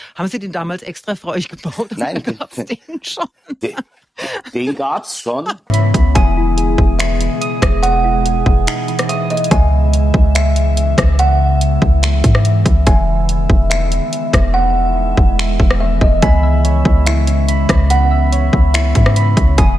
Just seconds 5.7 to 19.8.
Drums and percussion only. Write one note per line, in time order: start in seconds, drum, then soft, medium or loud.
5.74 closed hi-hat medium
5.94 kick medium
5.94 closed hi-hat medium
6.15 kick loud
6.15 closed hi-hat medium
6.58 closed hi-hat medium
6.78 kick medium
7.00 finger snap loud
7.00 closed hi-hat medium
7.21 closed hi-hat medium
7.42 closed hi-hat medium
7.62 kick loud
7.62 cross-stick loud
7.62 closed hi-hat medium
7.83 closed hi-hat medium
8.26 closed hi-hat medium
8.46 kick medium
8.67 finger snap loud
8.67 closed hi-hat medium
8.88 closed hi-hat soft
8.99 cross-stick loud
8.99 closed hi-hat medium
9.09 closed hi-hat medium
9.30 closed hi-hat soft
9.37 closed hi-hat medium
9.44 closed hi-hat medium
9.51 kick loud
9.51 closed hi-hat medium
9.93 closed hi-hat medium
10.14 kick medium
10.35 finger snap loud
10.35 closed hi-hat medium
10.56 closed hi-hat medium
10.77 closed hi-hat medium
10.98 kick loud
10.98 cross-stick loud
10.98 closed hi-hat medium
11.19 closed hi-hat medium
11.61 closed hi-hat medium
11.82 kick loud
12.03 finger snap loud
12.03 closed hi-hat medium
12.24 kick loud
12.24 closed hi-hat medium
12.35 cross-stick loud
12.45 closed hi-hat medium
12.66 kick loud
12.66 closed hi-hat medium
12.87 kick loud
12.87 closed hi-hat medium
13.29 closed hi-hat medium
13.50 kick loud
13.71 finger snap loud
13.71 closed hi-hat medium
13.92 closed hi-hat medium
14.13 closed hi-hat medium
14.33 kick medium
14.33 cross-stick loud
14.33 closed hi-hat medium
15.17 kick medium
15.39 finger snap loud
15.60 kick loud
15.71 cross-stick loud
16.01 kick loud
16.22 kick loud
16.22 closed hi-hat medium
16.65 closed hi-hat medium
16.85 kick medium
17.06 finger snap loud
17.06 closed hi-hat medium
17.27 closed hi-hat medium
17.48 closed hi-hat medium
17.69 kick loud
17.69 cross-stick loud
17.69 closed hi-hat medium
17.90 closed hi-hat medium
18.33 closed hi-hat medium
18.53 kick medium
18.74 finger snap loud
18.74 closed hi-hat medium
18.95 kick loud
18.95 closed hi-hat medium
19.06 cross-stick loud
19.16 closed hi-hat medium
19.37 kick loud
19.37 closed hi-hat medium
19.58 kick loud
19.58 closed hi-hat medium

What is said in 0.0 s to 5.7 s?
Haben Sie den damals extra für euch gebaut? Nein, den, schon? Den, den gab's schon.